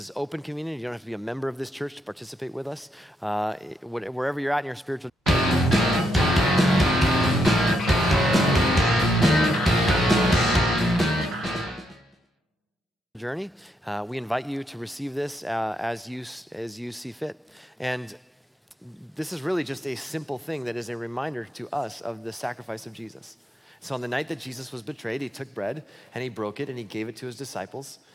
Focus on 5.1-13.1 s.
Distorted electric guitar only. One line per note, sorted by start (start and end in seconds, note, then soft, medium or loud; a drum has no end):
5.27 5.48 F2 medium
5.27 5.49 C3 medium
5.27 5.49 F3 loud
5.49 5.67 F2 medium
5.49 5.67 C3 medium
5.72 5.93 A#2 medium
5.72 5.93 F3 medium
5.72 5.93 A#3 medium
5.94 muted distorted electric guitar stroke medium
6.17 6.37 F2 medium
6.17 6.37 C3 medium
6.17 6.38 F3 loud
6.38 6.80 F#2 medium
6.38 6.80 C#3 medium
6.38 6.81 F#3 medium
6.80 7.01 F2 medium
6.80 7.02 C3 loud
6.80 7.02 F3 loud
7.04 7.24 F2 medium
7.04 7.24 C3 medium
7.04 7.25 F3 loud
7.25 7.42 F2 medium
7.25 7.42 C3 medium
7.45 7.67 A#2 loud
7.45 7.67 F3 medium
7.45 7.68 A#3 medium
7.68 muted distorted electric guitar stroke medium
7.88 8.10 F2 medium
7.88 8.10 C3 medium
7.88 8.11 F3 loud
8.11 8.55 F#2 loud
8.11 8.55 C#3 medium
8.11 8.55 F#3 medium
8.56 8.77 F2 loud
8.56 8.77 C3 medium
8.56 8.77 F3 medium
8.77 8.99 A#2 medium
8.77 8.99 F3 medium
8.77 8.99 A#3 loud
9.01 9.18 A#2 medium
9.01 9.18 F3 medium
9.22 9.43 D#3 medium
9.22 9.44 A#3 medium
9.22 9.44 D#4 loud
9.44 muted distorted electric guitar stroke medium
9.66 9.87 A#2 medium
9.66 9.88 F3 medium
9.66 9.88 A#3 loud
9.87 10.31 B2 medium
9.87 10.32 F#3 loud
9.87 10.32 B3 medium
10.33 10.54 A#2 medium
10.33 10.54 F3 medium
10.33 10.55 A#3 medium
10.55 10.76 A#2 medium
10.55 10.76 F3 medium
10.55 10.77 A#3 medium
10.77 10.95 A#2 medium
10.77 10.95 F3 medium
10.99 11.21 D#3 medium
10.99 11.21 A#3 loud
10.99 11.21 D#4 loud
11.22 muted distorted electric guitar stroke medium
11.44 11.66 A#2 medium
11.44 11.66 F3 medium
11.44 11.66 A#3 medium
11.66 11.88 B2 medium
11.66 11.88 F#3 loud
11.66 11.88 B3 medium
11.89 12.33 C#3 medium
11.89 12.33 G#3 medium
11.89 12.33 C#4 loud